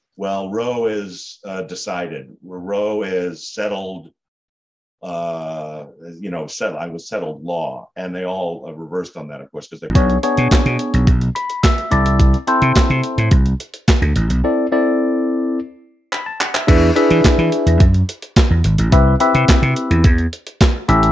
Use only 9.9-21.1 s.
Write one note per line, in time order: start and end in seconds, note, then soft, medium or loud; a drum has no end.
9.95 10.16 B1 loud
9.95 10.17 B3 medium
9.95 10.17 D4 medium
9.95 10.17 G#4 medium
9.95 10.17 C#5 medium
9.95 kick loud
9.95 closed hi-hat medium
10.10 closed hi-hat soft
10.23 11.10 B3 medium
10.23 11.10 D4 medium
10.23 11.10 G#4 medium
10.23 11.10 C#5 medium
10.23 closed hi-hat medium
10.37 10.48 B2 medium
10.37 closed hi-hat soft
10.51 muted slap bass stroke medium
10.51 kick loud
10.51 snare loud
10.51 clap medium
10.51 closed hi-hat medium
10.66 10.76 B2 loud
10.66 closed hi-hat soft
10.79 closed hi-hat medium
10.94 11.04 B1 medium
10.94 closed hi-hat medium
11.07 11.28 B1 loud
11.07 kick loud
11.07 closed hi-hat medium
11.21 closed hi-hat soft
11.35 11.61 B5 medium
11.35 closed hi-hat medium
11.50 closed hi-hat soft
11.63 12.15 E5 medium
11.63 kick loud
11.63 snare loud
11.63 clap medium
11.63 closed hi-hat medium
11.78 closed hi-hat soft
11.91 12.34 C2 medium
11.91 12.36 C4 medium
11.91 12.36 E4 medium
11.91 12.36 A4 medium
11.91 12.36 D5 loud
11.91 closed hi-hat medium
12.06 closed hi-hat medium
12.20 kick loud
12.20 closed hi-hat medium
12.34 closed hi-hat soft
12.47 13.34 C4 medium
12.47 13.34 E4 medium
12.47 13.34 A4 medium
12.47 13.34 C5 loud
12.47 closed hi-hat medium
12.62 12.72 C3 medium
12.62 closed hi-hat soft
12.75 muted slap bass stroke soft
12.75 kick loud
12.75 snare loud
12.75 clap medium
12.75 closed hi-hat loud
12.90 13.00 C3 loud
12.90 closed hi-hat soft
13.03 closed hi-hat medium
13.18 13.28 A2 medium
13.18 closed hi-hat medium
13.31 13.53 C2 loud
13.31 kick loud
13.31 closed hi-hat medium
13.46 closed hi-hat soft
13.60 closed hi-hat medium
13.74 closed hi-hat medium
13.88 kick loud
13.88 snare loud
13.88 clap medium
13.88 closed hi-hat medium
14.02 14.12 D2 medium
14.02 closed hi-hat soft
14.16 14.26 A1 medium
14.16 closed hi-hat medium
14.30 14.41 B1 loud
14.30 closed hi-hat medium
14.44 14.65 C4 medium
14.44 14.66 E4 medium
14.44 14.66 A4 medium
14.44 14.66 D5 medium
14.72 15.58 C4 medium
14.72 15.59 E4 medium
14.72 15.59 A4 medium
14.72 15.59 D5 medium
16.12 16.25 B5 medium
16.12 clap medium
16.26 16.40 A5 medium
16.40 16.53 F#5 medium
16.40 clap medium
16.54 16.67 E5 medium
16.54 clap medium
16.67 16.89 E2 loud
16.67 16.89 D4 medium
16.67 16.90 E4 medium
16.67 16.90 G#4 medium
16.67 16.90 B4 medium
16.67 16.90 E5 medium
16.67 kick loud
16.67 closed hi-hat medium
16.67 crash medium
16.95 17.82 D4 medium
16.95 17.83 E4 medium
16.95 17.83 G#4 medium
16.95 17.83 B4 medium
16.95 17.83 E5 medium
16.95 closed hi-hat medium
17.10 17.21 E3 loud
17.10 closed hi-hat soft
17.24 muted slap bass stroke medium
17.24 kick loud
17.24 snare loud
17.24 clap loud
17.24 closed hi-hat loud
17.38 17.49 E3 loud
17.38 closed hi-hat soft
17.52 closed hi-hat medium
17.66 17.77 E2 medium
17.66 closed hi-hat medium
17.80 18.02 F#2 medium
17.80 kick loud
17.80 closed hi-hat medium
17.94 closed hi-hat soft
18.09 closed hi-hat medium
18.22 closed hi-hat medium
18.36 kick loud
18.36 snare loud
18.36 clap medium
18.36 closed hi-hat medium
18.50 18.61 E2 medium
18.64 18.75 G#1 loud
18.64 closed hi-hat medium
18.78 18.89 A1 loud
18.78 closed hi-hat medium
18.92 19.14 C2 loud
18.92 19.14 C4 medium
18.92 19.14 E4 medium
18.92 19.14 G4 medium
18.92 19.14 B4 medium
18.92 19.14 E5 medium
18.92 kick loud
18.92 closed hi-hat medium
19.20 20.07 C4 medium
19.20 20.07 E4 medium
19.20 20.07 G4 medium
19.20 20.07 B4 medium
19.20 20.07 E5 loud
19.20 closed hi-hat medium
19.35 19.45 C3 loud
19.35 closed hi-hat soft
19.48 muted slap bass stroke medium
19.48 kick loud
19.48 snare loud
19.48 clap loud
19.48 closed hi-hat medium
19.62 19.73 C3 medium
19.62 closed hi-hat soft
19.76 closed hi-hat medium
19.91 20.01 E2 medium
19.91 closed hi-hat medium
20.04 20.26 E2 medium
20.04 kick loud
20.04 closed hi-hat loud
20.18 closed hi-hat soft
20.33 closed hi-hat medium
20.47 closed hi-hat medium
20.61 kick loud
20.61 snare loud
20.61 clap loud
20.61 closed hi-hat medium
20.88 21.11 A1 loud
20.88 21.11 C#4 loud
20.88 21.11 E4 medium
20.88 21.11 G4 medium
20.88 21.11 A4 medium
20.88 21.11 E5 loud
20.88 closed hi-hat medium
21.03 closed hi-hat medium